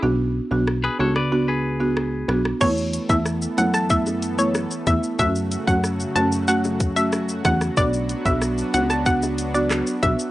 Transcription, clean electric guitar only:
X:1
M:4/4
L:1/16
Q:1/4=93
K:Emix
V:1 name="Clean electric guitar"
z4 z [GB] [Ac] [Bd]2 [GB]6 z | z16 | z16 | z16 |]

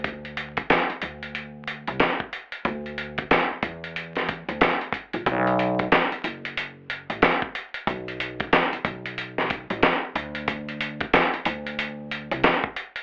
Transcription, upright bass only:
X:1
M:4/4
L:1/16
Q:"Swing 16ths" 1/4=92
K:Bm
V:1 name="Upright bass" clef=bass
D,,4 z2 D,,4- D,, =C,, z4 | D,,4 z2 E,,4- E,, D,, z3 ^A,,, | B,,,4 z2 F,,,4- F,,, A,,, z4 | B,,,4 z2 B,,,4- B,,, A,,, z2 D,,2- |
D,,4 z2 D,,4- D,, =C,, z4 |]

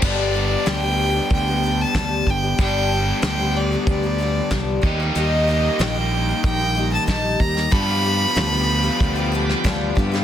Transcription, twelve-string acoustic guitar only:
X:1
M:4/4
L:1/16
Q:1/4=94
K:Gdor
V:1 name="Twelve-string acoustic guitar"
[G,,D,G,=B,DG]2 [G,B,DG]2 [G,,D,G,B,DG] [G,B,DG]2 [G,B,DG]2 [G,B,DG] [G,B,DG]2 [G,,D,G,B,DG]2 [G,B,DG] [G,B,DG] | [G,,D,G,=B,DG]2 [G,B,DG]2 [G,,D,G,B,DG] [G,B,DG]2 [G,B,DG]2 [G,B,DG] [G,B,DG]2 [G,,D,G,B,DG]2 [G,_B,_EG] [B,EG] | [_E,G,B,_EG]2 [G,B,EG]2 [E,G,B,EG] [B,EG]2 [B,EG]2 [B,EG] [G,B,EG]2 [E,G,B,EG]2 [G,B,EG] [B,EG] | [G,,D,F,=B,FG]2 [F,B,FG]2 [G,,D,F,B,FG] [F,B,FG]2 [F,B,FG]2 [F,B,FG] [F,B,FG]2 [G,,D,F,B,FG]2 [F,B,FG] [F,B,FG] |]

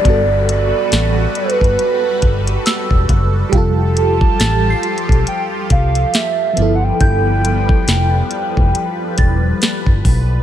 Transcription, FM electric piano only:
X:1
M:4/4
L:1/8
Q:"Swing 16ths" 1/4=69
K:G
V:1 name="FM electric piano"
[G,B,FA]8 | [G,=FGA]6- [G,FGA] [=F,B,EA]- | [=F,B,EA]6- [F,B,EA] z |]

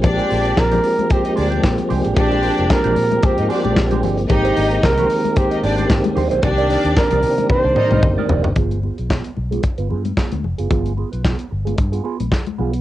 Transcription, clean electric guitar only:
X:1
M:4/4
L:1/16
Q:"Swing 16ths" 1/4=112
K:Gphr
V:1 name="Clean electric guitar"
z [A,DG] [A,DA] z2 [A,DG] z4 [A,DA] [A,DG] z2 [A,DG] [A,DG] | z [A,DG] [A,DG] z2 [A,DG] z4 [A,DG] [A,DG] z [A,DG] [A,DG] z | z [DGc] [DGd] z2 [DGc]2 z3 [DGd] [DGc] z2 [DGc] [DGc] | z [EBd] [EBd] z2 [EBd] z4 [EBd] [EBd] z [EBd] [EBd] z |
[=B,FA] z [B,FA] [B,FA] [B,FA] z2 [B,FA] z [B,F=B] [B,FA] z [B,FA] z2 [B,FA] | [=B,FA] z [B,FA] [B,F=B] [B,FA] z2 [B,FA] z [B,FA] [B,FA] z3 [B,FA] z |]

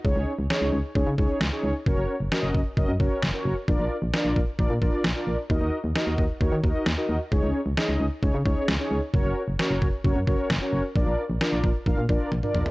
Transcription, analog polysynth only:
X:1
M:4/4
L:1/16
Q:1/4=132
K:Dbmix
V:1 name="Analog polysynth"
[DEAd]3 z [DEAd]3 z [DEAd] z [DEAd]2 z [DEAd]2 z | [DGBd]3 z [DGBe]3 z [DGBe] z [DGBd]2 z [DGBd]2 z | [=DFB=d]3 z [DFBd]3 z [DFBd] z [DFBd]2 z [DFBd]2 z | [EGBe]3 z [EGBe]3 z [EGBd] z [EGBe]2 z [EGBe]2 z |
[DEAd]3 z [DEAe]3 z [DEAd] z [DEAd]2 z [DEAd]2 z | [DGBd]3 z [DGBd]3 z [DGBd] z [DGBd]2 z [DGBd]2 z | [=DFB=d]3 z [DFBd]3 z [DFBf] z [DFBd]2 z [DFBd]2 z |]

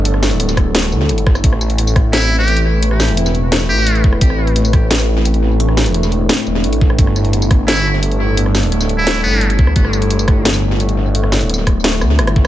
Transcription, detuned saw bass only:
X:1
M:4/4
L:1/16
Q:1/4=173
K:Gmix
V:1 name="Detuned saw bass" clef=bass
G,,,3 D,,,6- D,,, D,,2 G,,,4 | A,,,16- | A,,,3 E,,,6- E,,, A,,,4 E,,,2 | A,,,16- |
A,,,3 E,,,4- E,,, z2 E,,,2 A,,,4 | G,,,16- | G,,,3 D,,,6- D,,, G,,,4 D,,2 | G,,,16- |
G,,,3 D,,,6- D,,, D,,2 G,,,4 |]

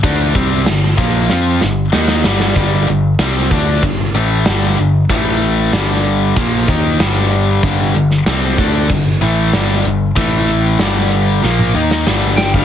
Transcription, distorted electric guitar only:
X:1
M:4/4
L:1/8
Q:1/4=95
K:Gm
V:1 name="Distorted electric guitar" clef=bass
[D,A,D] [C,G,C] [G,,D,] [B,,F,B,] [F,CF] [G,,D,] [E,B,E] [G,,D,G,] | [G,,D,G,] [G,,D,] [C,G,C] [D,A,D] [G,,D,] [A,,=E,A,] [G,,D,G,] [G,,D,] | [A,,=E,A,]2 [G,,D,G,]2 [B,,F,B,] [_E,B,E] [G,,D,G,]2 | [G,,D,G,] [G,,D,] [C,G,C] [D,A,D] [G,,D,] [A,,=E,A,] [G,,D,G,] [G,,D,] |
[A,,=E,A,]2 [G,,D,G,]2 [B,,F,B,] [_E,B,E] [G,,D,G,]2 |]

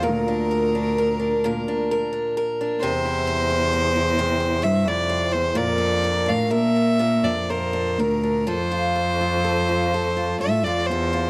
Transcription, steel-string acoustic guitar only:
X:1
M:3/4
L:1/16
Q:1/4=64
K:Bblyd
V:1 name="Steel-string acoustic guitar"
[B,,B] D B D B D [B,,B] D B D B D | [C,c] E c E c E [C,c] E c E c E | [B,,B] D B D B D [B,,B] D B D B D | [F,A] F A F A F A F A F A F |]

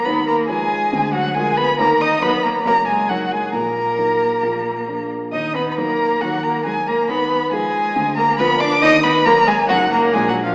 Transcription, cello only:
X:1
M:4/4
L:1/8
Q:1/4=137
K:Ebm
V:1 name="Cello"
C B, A,3 G, A, C | B, E C B, B, A, G, A, | B,6- B, z | E C B,2 G, B, A, B, |
C2 A,3 B, C =D | E C B, A, G, B, (3A, G, F, |]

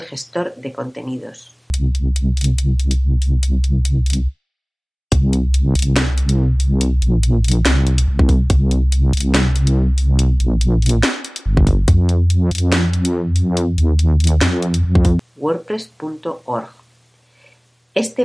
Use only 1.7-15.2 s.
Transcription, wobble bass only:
X:1
M:4/4
L:1/8
Q:"Swing 16ths" 1/4=142
K:Cm
V:1 name="Wobble bass" clef=bass
C,,8- | C,,4 z4 | C,,3 C,,4- C,,- | C,, B,,,3 C,,2 C,,2 |
C,,3 C,,4- C,,- | C,, B,,,3 z2 G,,,2 | F,,3 F,,4- F,,- | F,, E,,3 F,,2 F,,2 |]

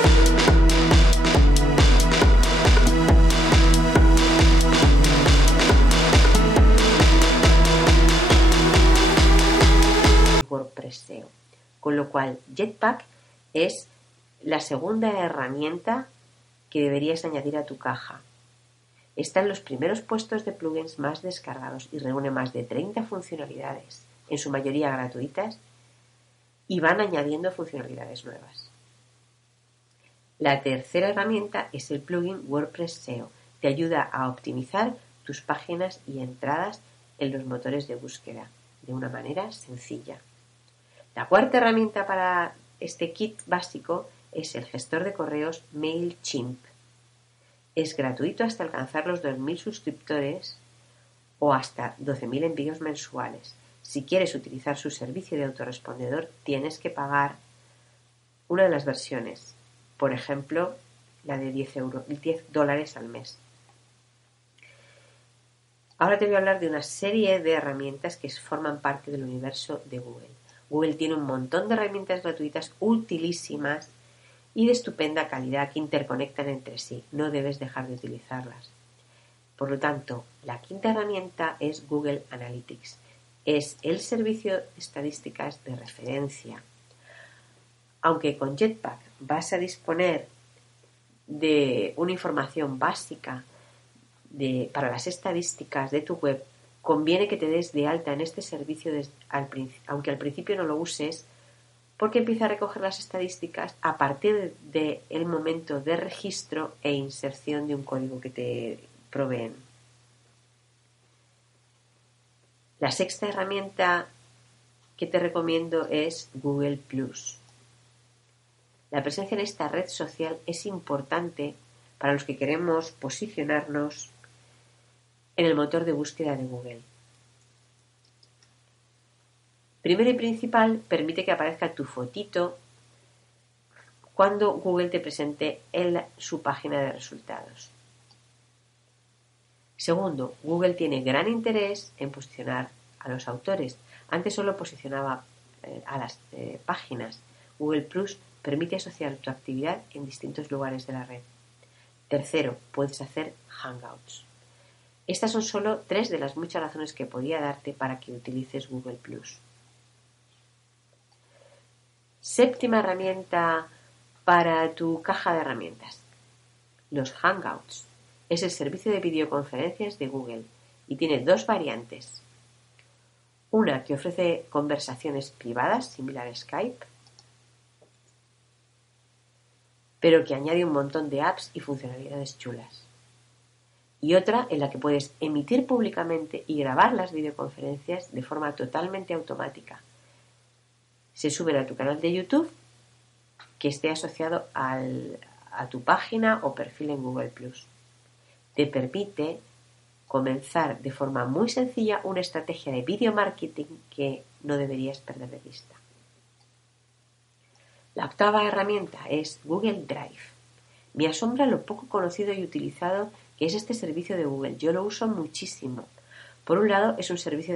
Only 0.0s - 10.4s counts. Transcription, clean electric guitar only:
X:1
M:4/4
L:1/8
Q:"Swing 16ths" 1/4=138
K:C
V:1 name="Clean electric guitar"
[E,E] z [E,E]4 [D,D]2- | [D,D] z4 [E,E]3 | [E,E] z [E,E]4 [D,D]2- | [D,D] z4 [A,A]3 |
[E,E] z [E,E]2 [E,E] z [E,E]2 | [E,E] z [E,E]2 [E,E] z [E,E]2 |]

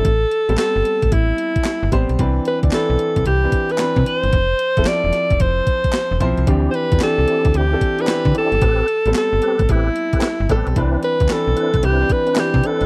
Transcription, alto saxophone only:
X:1
M:4/4
L:1/16
Q:"Swing 16ths" 1/4=112
K:Am
V:1 name="Alto saxophone"
A4 A4 E6 z2 | z2 B2 A4 G3 B3 c2- | c4 d4 c6 z2 | z3/2 c/2 B2 A4 G3 B3 A2- |
A4 A4 E6 z2 | z2 B2 A4 G2 B2 G2 A2 |]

